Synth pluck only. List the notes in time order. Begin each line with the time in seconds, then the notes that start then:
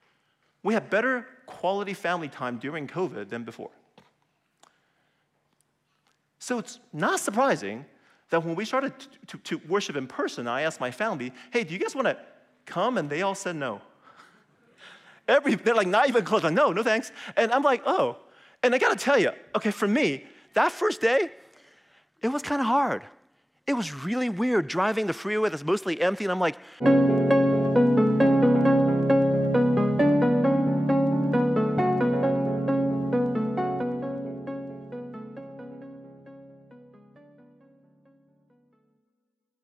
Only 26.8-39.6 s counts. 26.86 C#4 C#5
27.31 C#4 C#5
27.76 B3 B4
27.97 A3 A4
28.20 C#4 C#5
28.43 B3 B4
28.65 C#4 C#5
29.10 C#4 C#5
29.54 B3 B4
29.77 G#3 G#4
29.99 D4 D5
30.22 B3 B4
30.44 C#4 C#5
30.89 C#4 C#5
31.33 B3 B4
31.56 A3 A4
31.78 F#4 F#5
32.01 B3 B4
32.23 C#4 C#5
32.68 C#4 C#5
33.13 B3 B4
33.35 A3 A4
33.57 F#4 F#5
33.80 B3 B4
34.02 C#4 C#5
34.47 C#4 C#5
34.92 B3 B4
35.14 A3 A4
35.37 C#4 C#5
35.59 B3 B4
35.82 C#4 C#5
36.26 C#4 C#5
36.71 B3 B4
36.94 G#3 G#4
37.16 D4 D5
37.38 B3 B4
37.61 C#4 C#5
38.05 C#4 C#5
38.50 B3 B4
38.73 A3 A4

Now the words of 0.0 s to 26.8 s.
We had better quality family time during COVID than before. So it's not surprising that when we started to, to, to, worship in person, I asked my family, hey, do you guys want to come? And they all said no. Every, they're like, not even close. Like, no, no thanks. And I'm like, oh. And I got to tell you, okay, for me, that first day, it was kind of hard. It was really weird driving the freeway that's mostly empty. And I'm like,